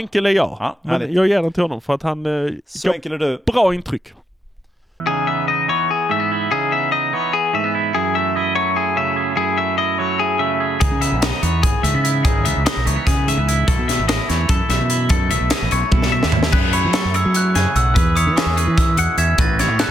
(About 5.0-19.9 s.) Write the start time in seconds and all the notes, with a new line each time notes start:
Already playing: E2 E3
5.06 C#3 D#4 G#4
5.27 B3 E5
5.48 D#4 D#5
5.68 E3 B3 C#5
5.91 G#4
6.09 G#2 A3 E5
6.20 B3
6.32 E4
6.51 C#3 D#4 G#4
6.72 B3 E5
6.92 D#4 D#5
7.13 E3 B3 C#5
7.33 G#4
7.53 G#2 A3 E5
7.64 B3
7.75 E4
7.95 F#2 E4 G#4
8.15 A3 E5
8.35 E4 D#5
8.55 F#3 A3 C#5
8.76 E4 G#4
8.96 C#3 A3 E5
9.16 G#4
9.36 F#2 E4 G#4
9.58 A3 E5
9.78 E4 D#5
9.98 F#3 A3 C#5
10.19 E4 G#4
10.39 C#3 A3 E5
10.60 G#4
10.79 C#2 C#3 D#4 G#4, kick, closed hi-hat
10.91 C#3
11.01 B3 E5, closed hi-hat
11.12 B1
11.22 D#4 D#5, snare, closed hi-hat
11.42 E2 E3 B3 C#5, closed hi-hat
11.63 G#1 G#4, kick, closed hi-hat
11.82 C#2 G#2 A3 E5, closed hi-hat
11.94 C#3 B3
12.04 E4, closed hi-hat
12.25 G#1 C#3 D#4 G#4, kick, closed hi-hat
12.45 C#2 B3 E5, closed hi-hat
12.56 C#2
12.66 D#4 D#5, snare, closed hi-hat
12.77 B1
12.85 C#2 E3 A3 C#5, closed hi-hat
12.96 B3
13.07 C#3 G#4, kick, snare, closed hi-hat
13.27 G#2 A3 E5, closed hi-hat
13.37 C#2 B3
13.48 E4, closed hi-hat
13.68 B1 B2 E4 A4, kick, closed hi-hat
13.78 B2
13.88 A3 E5, snare, closed hi-hat
13.99 A1
14.08 E4 D#5, snare, closed hi-hat
14.29 E2 E3 A3 C#5, snare, closed hi-hat
14.49 F#2 E4 A4, kick, closed hi-hat
14.69 B1 F#2 A3 E5, snare, closed hi-hat
14.80 B2
14.90 E4, closed hi-hat
15.09 F#2 B2 E4 A4, kick, closed hi-hat
15.31 B1 A3 E5, closed hi-hat
15.41 B1
15.50 E4 D#5, snare, closed hi-hat
15.62 A1
15.71 B1 A3 C#5, closed hi-hat
15.92 B2 E4 A4, kick, high tom
16.02 snare
16.11 F#2 A3 E5
16.23 D#2, snare
16.32 E4, floor tom
16.43 snare
16.51 F#2 G#4 B4, kick, crash
16.73 E4 C#5 B5, closed hi-hat
16.84 F#3
16.93 F#3 A3 A4 C#6, snare, closed hi-hat
17.05 F#2
17.14 G#4 C#5 E6, closed hi-hat
17.25 F#3
17.34 E4 F#6, closed hi-hat
17.55 F#2 C#3 G#4 G#5, snare, closed hi-hat
17.75 B1 A3 F#5 E6, closed hi-hat
17.95 E2 G#4 B4, kick, closed hi-hat
18.15 E4 C#5 D#6, closed hi-hat
18.26 E3
18.36 E3 C#4 G#4 C#6, snare, closed hi-hat
18.46 E2
18.57 G#4 B4, closed hi-hat
18.67 E3
18.77 E4 E6, kick, snare, closed hi-hat
18.97 E2 B2 G#4 F#5, closed hi-hat
19.17 E2 C#4 E5 G#6, closed hi-hat
19.38 A1 A2 F#4 B4 A6, kick, closed hi-hat
19.59 E4 C#5 G#6, snare, closed hi-hat
19.68 A2
19.79 E3 C#4 A4 F#6, snare, closed hi-hat